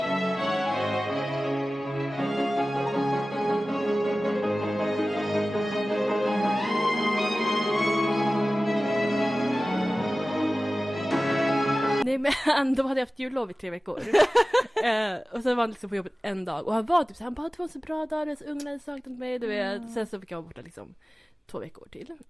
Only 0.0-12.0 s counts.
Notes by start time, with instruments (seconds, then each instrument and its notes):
Already playing: viola section E5
0.01 double bass section F#1, cello section F#2, violin section C#4 A4 E5
0.19 violin section C#4 A4
0.36 double bass section G#1, cello section G#2, violin section C#4 E4 F#5, viola section C#5
0.54 violin section C#4 E4
0.65 violin section G#5
0.72 double bass section G#1, cello section G#2, violin section C4 F#4 D#5, viola section C5
0.91 violin section C4 F#4
1.09 double bass section C#2, cello section C#3, violin section C#4 E4 D#5, viola section G#4
1.27 violin section C#4 E4
1.45 cello section C#3, violin section C#4 C#5
1.81 cello section C#3, violin section E4
1.99 violin section E5
2.09 violin section F#4 D#5
2.17 cello section C#2, double bass section C#2, viola section F3 C#4, french horn section G#3 G#4, violin section G#4 C#5 F5
2.37 viola section F3 C#4, violin section G#4 C#5
2.56 cello section C#2, double bass section C#2, viola section F3 C#4, violin section G#4 C#5 G#5
2.75 viola section F3 C#4, violin section G#4 C#5
2.86 violin section A#5
2.92 cello section C#2, double bass section C#2, viola section F3 C#4, french horn section G#3 G#4, violin section G#4 C#5 G#5
3.11 viola section F3 C#4, violin section G#4 C#5
3.30 double bass section F1, cello section F2, french horn section G#3 G#4, viola section G#3 C#4, violin section G#4 C#5 G#5
3.49 viola section G#3 C#4, violin section G#4 C#5
3.68 double bass section F1, cello section F2, viola section G#3 C#4, french horn section G#3 G#4, violin section G#4 C#5
3.86 viola section G#3 C#4, violin section G#4 C#5
4.04 double bass section F1, cello section F2, viola section G#3 C#4, violin section G#4 C#5
4.23 viola section G#3 C#4, violin section G#4 C#5
4.34 violin section C5
4.42 double bass section G#1, cello section G#2, french horn section G#3 G#4, viola section G#3 D#4, violin section G#4 C5
4.60 viola section G#3 D#4, violin section G#4
4.79 double bass section G#1, cello section G#2, french horn section G#3 G#4, viola section G#3 D#4, violin section G#4 D#5
4.97 viola section G#3 D#4, violin section G#4
5.07 violin section F5
5.15 double bass section G#1, cello section G#2, french horn section G#3 G#4, viola section G#3 D#4, violin section G#4 D#5
5.33 viola section G#3 D#4, violin section G#4
5.52 cello section C2, double bass section C2, french horn section G#3 G#4, viola section G#3 D#4, violin section G#4 D#5
5.70 viola section G#3 D#4, violin section G#4
5.89 double bass section C2, cello section C2, viola section G#3 D#4, french horn section G#3, violin section G#4 C5
6.07 viola section G#3 D#4, violin section G#4
6.24 cello section C2, double bass section C2, french horn section G#3 G#4, viola section G#3 D#4, violin section G#4 G#5
6.44 viola section G#3 D#4, violin section G#4
6.61 cello section D#2, double bass section D#2, french horn section G#3 F#4, viola section G#3 D#4, violin section F#4 G#4 C6
7.19 violin section D#6
7.36 french horn section G#3 F#4, violin section C6
7.72 cello section C#2, double bass section C#2, french horn section G#3 E4, viola section E4, violin section E4 C#6
8.08 french horn section G#3, violin section G#5
8.47 french horn section D#4
8.65 violin section E5
8.75 violin section D#5
8.82 double bass section E1, cello section E2, viola section G#3 C#4, french horn section G#3 C#4, violin section G#4 E5
9.21 french horn section G#3 C#4, violin section G#5
9.52 violin section A5
9.58 double bass section F#1, cello section F#2, viola section D#3, french horn section A3 C#4, violin section D#4 A4 F#5
9.97 double bass section G#1, timpani G#2, cello section G#2, french horn section G#3 C4, viola section C4, violin section G#4 D#5
10.37 french horn section D#4
10.54 french horn section C4
10.73 french horn section G#3
10.92 french horn section F#3, violin section E4 E5
11.03 violin section D#4 D#5
11.11 double bass section C#2, cello section C#3, timpani C#3, french horn section G#3 C#4, viola section C#4 E4, violin section E4 E5, clarinet G#4, oboe C#5, flute section E6, concert bass drum, crash
11.29 double bass section C#2, cello section C#3, viola section C#4 E4
11.47 double bass section C#2, cello section C#3, viola section C#4 E4, violin section G#4 G#5
11.64 double bass section C#2, cello section C#3, viola section C#4 E4
11.73 violin section A4 A5
11.82 double bass section C#2, cello section C#3, viola section C#4 E4, violin section G#4 G#5, oboe B4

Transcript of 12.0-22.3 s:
nej men de hade haft jullov i tre veckor. eh, och sen var han liksom på jobbet en dag. Och han var typ såhär, han bara, det var så bra dag, så ungarna hade saknat mig, du vet. Mm. Sen så fick jag vara borta liksom två veckor till.